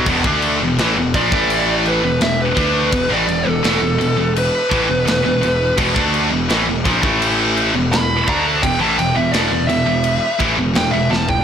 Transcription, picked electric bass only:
\new Staff \with { instrumentName = "Picked electric bass" } { \clef bass \time 4/4 \key a \minor \tempo 4 = 84 e,,16 d,8 e,,16 a,,16 e,,16 ais,,16 a,,4 e,,16 e,,8 d,8 | e,,16 a,,16 e,,16 e,,16 e,,16 e,,16 e,,16 e,,8 r16 a,,16 e,,16 e,,16 e,,16 e,,8 | e,,16 d,8 e,,16 a,,16 e,,16 ais,,16 a,,4 e,,16 e,,8 d,8 | e,,16 a,,16 e,,16 e,,16 e,,16 e,,16 e,,16 e,,8 r16 a,,16 e,,16 e,,16 e,,16 e,,8 | }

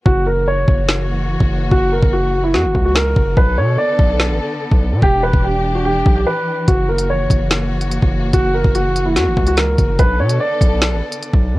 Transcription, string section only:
\new Staff \with { instrumentName = "String section" } { \time 4/4 \key fis \phrygian \tempo 4 = 145 << { <ais fis'>1~ | <ais fis'>1 | <b a'>1 | <d' g'>1 |
<ais fis'>1~ | <ais fis'>1 | <b a'>1 | } \\ { e1~ | e1 | d1 | e1~ |
e1~ | e1 | d1 | } >> }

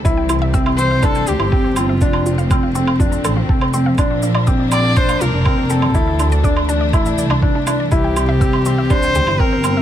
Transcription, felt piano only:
\new Staff \with { instrumentName = "Felt piano" } { \time 4/4 \key c \mixolydian \tempo 4 = 122 e'4 c'8 c'8 d'4 c'8 c'8 | d'4 c'8 c'8 d'4 c'8 c'8 | d'4 c'8 c'8 d'4 c'8 c'8 | e'4 d'8 d'8 e'4 d'8 d'8 |
e'4 c'8 c'8 d'4 c'8 c'8 | }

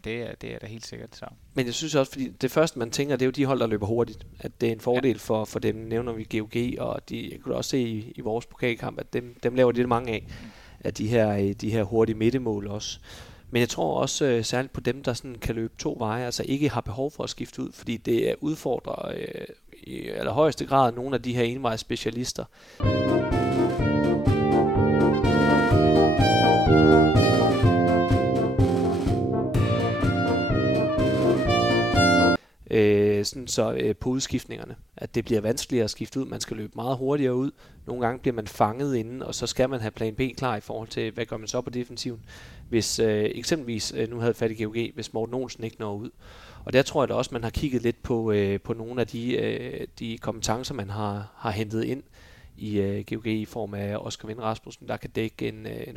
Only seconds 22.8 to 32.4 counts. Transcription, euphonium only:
\new Staff \with { instrumentName = "Euphonium" } { \time 2/4 \key bes \major \tempo 4 = 125 ees'4 f'4 | d'4 g'4~ | g'4 f'4~ | f'4 ees'4 |
g'2 | f'4 f'4 | g'4 f'8. ees'16 | r4 d'4 |
ees'2 | f'4 d'4 | }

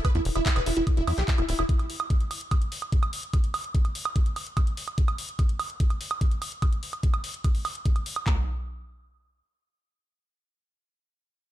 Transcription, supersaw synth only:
\new Staff \with { instrumentName = "Supersaw synth" } { \time 4/4 \key e \minor \tempo 4 = 146 b'16 e'16 r16 e'16 e'16 b'16 e'16 e'16 r16 e'16 e'16 g'16 e'16 e'16 e'16 e'16 | r1 | r1 | r1 |
r1 | r1 | r1 | }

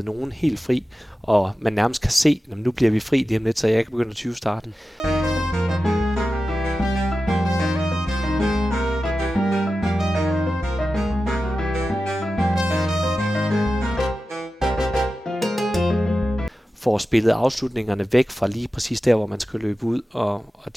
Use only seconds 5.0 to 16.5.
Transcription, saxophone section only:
\new Staff \with { instrumentName = "Saxophone section" } { \clef bass \time 4/4 \key f \minor \tempo 4 = 188 ees4. f4 ees4 c8~ | c4 e4 g4 bes4 | ees4. f4 ees4 c8~ | c4 e4 g4 bes4 |
ees4. f4 ees4 c8~ | c4 e4 g4 bes4 | ees4. f4 ees4 c8~ | c4 e4 g4 bes4 |
r1 | }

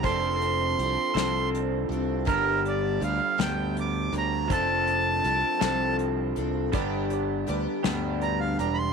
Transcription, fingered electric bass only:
\new Staff \with { instrumentName = "Fingered electric bass" } { \clef bass \time 6/8 \key g \mixolydian \tempo 4. = 54 f,,4 c,16 r16 c,4 c,8 | g,,4 d,16 r16 d,4 d,8 | f,,4 c,16 r16 c,4 c,8 | g,,4 d,16 r16 d,4 e,,8 | }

